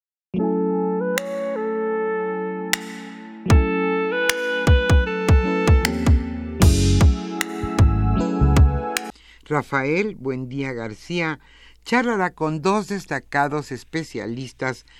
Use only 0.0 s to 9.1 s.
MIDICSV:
0, 0, Header, 1, 7, 480
1, 0, Start_track
1, 0, Key_signature, 3, "minor"
1, 0, Tempo, 779221
1, 237, Time_signature, 4, 2, 24, 8
1, 5607, End_track
2, 0, Start_track
2, 0, Title_t, "Analog synth pad"
2, 0, Program_c, 0, 89
2, 4076, Note_on_c, 0, 57, 74
2, 4076, Note_on_c, 0, 78, 65
2, 4076, Note_on_c, 0, 80, 69
2, 4076, Note_on_c, 0, 88, 79
2, 5607, Note_off_c, 0, 57, 0
2, 5607, Note_off_c, 0, 78, 0
2, 5607, Note_off_c, 0, 80, 0
2, 5607, Note_off_c, 0, 88, 0
2, 5607, End_track
3, 0, Start_track
3, 0, Title_t, "Alto saxophone"
3, 0, Program_c, 1, 65
3, 243, Note_on_c, 1, 69, 91
3, 619, Note_on_c, 1, 71, 90
3, 629, Note_off_c, 1, 69, 0
3, 721, Note_on_c, 1, 73, 103
3, 730, Note_off_c, 1, 71, 0
3, 960, Note_on_c, 1, 69, 91
3, 969, Note_off_c, 1, 73, 0
3, 1918, Note_off_c, 1, 69, 0
3, 2160, Note_on_c, 1, 69, 99
3, 2539, Note_on_c, 1, 71, 99
3, 2549, Note_off_c, 1, 69, 0
3, 2877, Note_off_c, 1, 71, 0
3, 2880, Note_on_c, 1, 71, 95
3, 3102, Note_off_c, 1, 71, 0
3, 3120, Note_on_c, 1, 69, 90
3, 3814, Note_off_c, 1, 69, 0
3, 5607, End_track
4, 0, Start_track
4, 0, Title_t, "FM electric piano"
4, 0, Program_c, 2, 5
4, 208, Note_on_c, 2, 54, 63
4, 223, Note_on_c, 2, 57, 57
4, 237, Note_on_c, 2, 61, 55
4, 253, Note_on_c, 2, 64, 57
4, 268, Note_on_c, 2, 80, 68
4, 335, Control_c, 2, 64, 127
4, 2117, Note_off_c, 2, 54, 0
4, 2125, Note_off_c, 2, 57, 0
4, 2129, Note_on_c, 2, 54, 61
4, 2132, Note_off_c, 2, 61, 0
4, 2140, Note_off_c, 2, 64, 0
4, 2144, Note_on_c, 2, 57, 59
4, 2148, Note_off_c, 2, 80, 0
4, 2159, Note_on_c, 2, 61, 57
4, 2174, Note_on_c, 2, 64, 58
4, 2189, Note_on_c, 2, 80, 70
4, 3318, Note_off_c, 2, 54, 0
4, 3326, Note_off_c, 2, 57, 0
4, 3334, Note_off_c, 2, 61, 0
4, 3342, Note_off_c, 2, 64, 0
4, 3342, Note_on_c, 2, 54, 49
4, 3349, Note_off_c, 2, 80, 0
4, 3349, Note_on_c, 2, 57, 43
4, 3356, Note_on_c, 2, 61, 44
4, 3365, Note_on_c, 2, 64, 45
4, 3372, Note_on_c, 2, 71, 51
4, 3583, Note_on_c, 2, 39, 63
4, 3589, Note_off_c, 2, 54, 0
4, 3589, Note_on_c, 2, 53, 53
4, 3593, Note_off_c, 2, 57, 0
4, 3595, Note_on_c, 2, 58, 58
4, 3596, Note_off_c, 2, 61, 0
4, 3601, Note_off_c, 2, 64, 0
4, 3601, Note_on_c, 2, 60, 54
4, 3604, Note_off_c, 2, 71, 0
4, 3606, Control_c, 2, 64, 0
4, 3607, Note_on_c, 2, 61, 55
4, 3613, Note_on_c, 2, 67, 67
4, 3715, Control_c, 2, 64, 127
4, 4064, Note_on_c, 2, 54, 85
4, 4070, Note_off_c, 2, 39, 0
4, 4072, Note_off_c, 2, 53, 0
4, 4072, Note_off_c, 2, 61, 0
4, 4072, Note_on_c, 2, 57, 76
4, 4076, Note_off_c, 2, 58, 0
4, 4079, Note_off_c, 2, 60, 0
4, 4079, Note_on_c, 2, 61, 76
4, 4084, Control_c, 2, 64, 0
4, 4085, Note_off_c, 2, 67, 0
4, 4087, Note_on_c, 2, 64, 80
4, 4095, Note_on_c, 2, 68, 91
4, 4203, Control_c, 2, 64, 127
4, 4758, Note_off_c, 2, 54, 0
4, 4762, Note_off_c, 2, 57, 0
4, 4766, Note_off_c, 2, 61, 0
4, 4769, Note_off_c, 2, 64, 0
4, 4773, Note_off_c, 2, 68, 0
4, 5023, Note_on_c, 2, 54, 76
4, 5031, Note_on_c, 2, 57, 71
4, 5038, Note_on_c, 2, 61, 74
4, 5046, Note_on_c, 2, 64, 77
4, 5053, Note_on_c, 2, 71, 91
4, 5607, Note_off_c, 2, 54, 0
4, 5607, Note_off_c, 2, 57, 0
4, 5607, Note_off_c, 2, 61, 0
4, 5607, Note_off_c, 2, 64, 0
4, 5607, Note_off_c, 2, 71, 0
4, 5607, End_track
5, 0, Start_track
5, 0, Title_t, "Fingered electric bass"
5, 0, Program_c, 3, 33
5, 4077, Note_on_c, 3, 30, 98
5, 4285, Note_off_c, 3, 30, 0
5, 4797, Note_on_c, 3, 32, 81
5, 5005, Note_off_c, 3, 32, 0
5, 5178, Note_on_c, 3, 37, 85
5, 5385, Note_off_c, 3, 37, 0
5, 5607, End_track
6, 0, Start_track
6, 0, Title_t, "Muted fingered electric bass strokes"
6, 4698, Note_on_c, 9, 29, 45
6, 4759, Note_off_c, 9, 29, 0
6, 5607, End_track
7, 0, Start_track
7, 0, Title_t, "Drums"
7, 726, Note_on_c, 9, 26, 112
7, 787, Note_off_c, 9, 26, 0
7, 1684, Note_on_c, 9, 26, 94
7, 1745, Note_off_c, 9, 26, 0
7, 2156, Note_on_c, 9, 36, 101
7, 2218, Note_off_c, 9, 36, 0
7, 2646, Note_on_c, 9, 26, 112
7, 2707, Note_off_c, 9, 26, 0
7, 2877, Note_on_c, 9, 36, 87
7, 2938, Note_off_c, 9, 36, 0
7, 3016, Note_on_c, 9, 36, 87
7, 3077, Note_off_c, 9, 36, 0
7, 3256, Note_on_c, 9, 36, 81
7, 3317, Note_off_c, 9, 36, 0
7, 3496, Note_on_c, 9, 36, 80
7, 3557, Note_off_c, 9, 36, 0
7, 3603, Note_on_c, 9, 26, 97
7, 3665, Note_off_c, 9, 26, 0
7, 3736, Note_on_c, 9, 36, 83
7, 3798, Note_off_c, 9, 36, 0
7, 4077, Note_on_c, 9, 36, 104
7, 4077, Note_on_c, 9, 49, 75
7, 4138, Note_off_c, 9, 36, 0
7, 4138, Note_off_c, 9, 49, 0
7, 4316, Note_on_c, 9, 36, 91
7, 4378, Note_off_c, 9, 36, 0
7, 4565, Note_on_c, 9, 26, 113
7, 4627, Note_off_c, 9, 26, 0
7, 4796, Note_on_c, 9, 36, 86
7, 4858, Note_off_c, 9, 36, 0
7, 5276, Note_on_c, 9, 36, 92
7, 5338, Note_off_c, 9, 36, 0
7, 5524, Note_on_c, 9, 26, 101
7, 5585, Note_off_c, 9, 26, 0
7, 5607, End_track
0, 0, End_of_file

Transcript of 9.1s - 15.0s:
Rafael Buendía García charlará con dos destacados especialistas